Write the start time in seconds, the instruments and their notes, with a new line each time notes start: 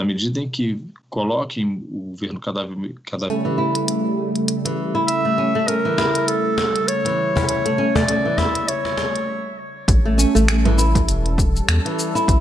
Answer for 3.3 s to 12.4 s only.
Already playing: analog synth pad C#3 G3 A3, nylon-string guitar C#4
3.45 nylon-string guitar E3
3.58 nylon-string guitar E4
3.75 closed hi-hat
3.88 closed hi-hat
4.35 closed hi-hat
4.48 closed hi-hat
4.65 nylon-string guitar E3, closed hi-hat
4.95 nylon-string guitar E4
5.07 clarinet E5, closed hi-hat
5.25 nylon-string guitar A3
5.38 nylon-string guitar C#4
5.55 nylon-string guitar A3
5.68 nylon-string guitar C#4, clarinet A#4, closed hi-hat
5.85 nylon-string guitar E3
5.98 nylon-string guitar E4, cajon slap
6.15 closed hi-hat
6.28 clarinet A4, closed hi-hat
6.58 cajon slap
6.76 closed hi-hat
6.88 clarinet C#5, closed hi-hat
7.05 nylon-string guitar E3, cajon slap, closed hi-hat
7.35 nylon-string guitar E4, cajon bass
7.48 clarinet C#5, closed hi-hat
7.65 nylon-string guitar A3, closed hi-hat
7.78 nylon-string guitar C#4
7.95 nylon-string guitar A3, clarinet D5, cajon bass
8.08 nylon-string guitar C#4, closed hi-hat
8.25 nylon-string guitar E3
8.38 nylon-string guitar E4, clarinet E5, cajon bass, cajon slap
8.55 closed hi-hat
8.68 clarinet C#5, closed hi-hat
8.85 cajon slap
8.97 cajon slap
9.16 closed hi-hat
9.88 analog synth bass A1, analog synth pad G3 C#4 A4, kick, closed hi-hat, shaker
10.05 nylon-string guitar A3
10.18 nylon-string guitar C#4, shaker
10.35 analog synth bass A1, nylon-string guitar A3, shaker
10.48 nylon-string guitar C#4, finger snap, closed hi-hat, shaker
10.65 nylon-string guitar E3, closed hi-hat, low conga
10.78 nylon-string guitar E4, shaker
10.95 kick, closed hi-hat, low conga, shaker
11.09 analog synth bass E1, closed hi-hat, shaker
11.26 closed hi-hat
11.38 kick, shaker
11.56 shaker
11.69 analog synth bass E2, finger snap, closed hi-hat, shaker
11.85 nylon-string guitar E3, closed hi-hat
11.99 shaker
12.15 nylon-string guitar E4, shaker
12.28 analog synth bass A1, kick, closed hi-hat, shaker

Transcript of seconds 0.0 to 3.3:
medida em que coloquem o governo cada, cada